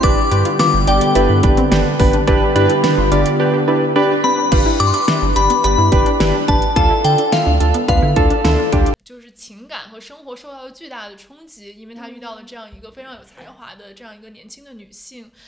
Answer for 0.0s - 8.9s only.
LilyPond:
<<
  \new Staff \with { instrumentName = "Synth bell" } { \time 4/4 \key g \mixolydian \tempo 4 = 107 d'''4 d'''8 g''4. r4 | r2. r8 b''8~ | b''8 d'''32 c'''32 d'''8. b''8 b''4. a''8 | a''8 g''8 f''4 f''4. r8 | }
  \new Staff \with { instrumentName = "Synth keys" } { \time 4/4 \key g \mixolydian <d' g' b'>8 <d' g' b'>8 <d' g' b'>8 <d' g' d''>8 <d' g' b'>8 <d' g' b'>8 <d' g' b'>8 <d' g' b'>8 | <d' g' b'>8 <d' g' b'>8 <d' g' b'>8 <d' g' d''>8 <d' g' b'>8 <d' g' b'>8 <d' g' b'>8 <d' g' b'>8 | <d' g' b'>8 <d' g' b'>8 <d' g' b'>8 <d' g' b'>8 <d' g' b'>8 <d' g' b'>8 <d' g' b'>8 <d' g' b'>8 | <d' f' a'>8 <d' f' a'>8 <d' f' a'>8 <d' f' a'>8 <d' f' b'>8 <d' f' a'>8 <d' f' a'>8 <d' f' g'>8 | }
  \new Staff \with { instrumentName = "Synth pluck" } { \time 4/4 \key g \mixolydian d'8 g'16 f'16 f'8 g'16 g'16 e'8 d'16 c'16 b8 b16 d'16 | e'16 d'16 e'16 e'8 f'16 f'8 g'16 g'16 e'8 d'8 c'16 d'16 | f'16 e'8 d'16 e'16 d'8 b16 b16 e'8 d'16 e'16 d'16 d'8 | f'16 e'8 d'16 e'16 d'8 b16 b16 e'8 d'16 e'16 d'16 d'8 | }
  \new Staff \with { instrumentName = "Analog synth pad" } { \time 4/4 \key g \mixolydian <d g b g'>1 | <d g b g'>1 | r1 | r1 | }
  \new Staff \with { instrumentName = "Analog synth bass" } { \clef bass \time 4/4 \key g \mixolydian g,,16 r16 g,16 r8 g,,16 g,,16 r16 g,,16 g,16 g,,16 r16 g,,16 r16 g,,16 r16 | g,,16 r16 g,16 r8 g,,16 g,,16 r2 r16 | g,,16 r16 g,16 r8 g,,16 g,,16 r16 g,,16 g,16 g,,16 r16 g,,16 r16 g,,16 r16 | d,16 r16 d16 r8 d,16 d,16 r16 d,16 d16 d,16 r16 d,16 r16 d,16 r16 | }
  \new DrumStaff \with { instrumentName = "Drums" } \drummode { \time 4/4 <hh bd>8 hh16 hh16 <hh sn>8 hh16 hh16 hh8 <hh bd>16 hh16 <hh sn>8 <hho bd>16 hh16 | <hh bd>8 hh16 hh16 <hh sn>8 hh16 hh16 r4 r4 | <cymc hh bd>8 hh16 hh16 <hh sn>8 hh16 hh16 hh8 <hh bd>16 hh16 <hh sn>8 <hh bd>16 hh16 | <hh bd>8 hh16 hh16 <hh sn>8 hh16 hh16 <hh bd>8 <hh bd>16 hh16 <hh sn>8 <hh bd>16 hh16 | }
>>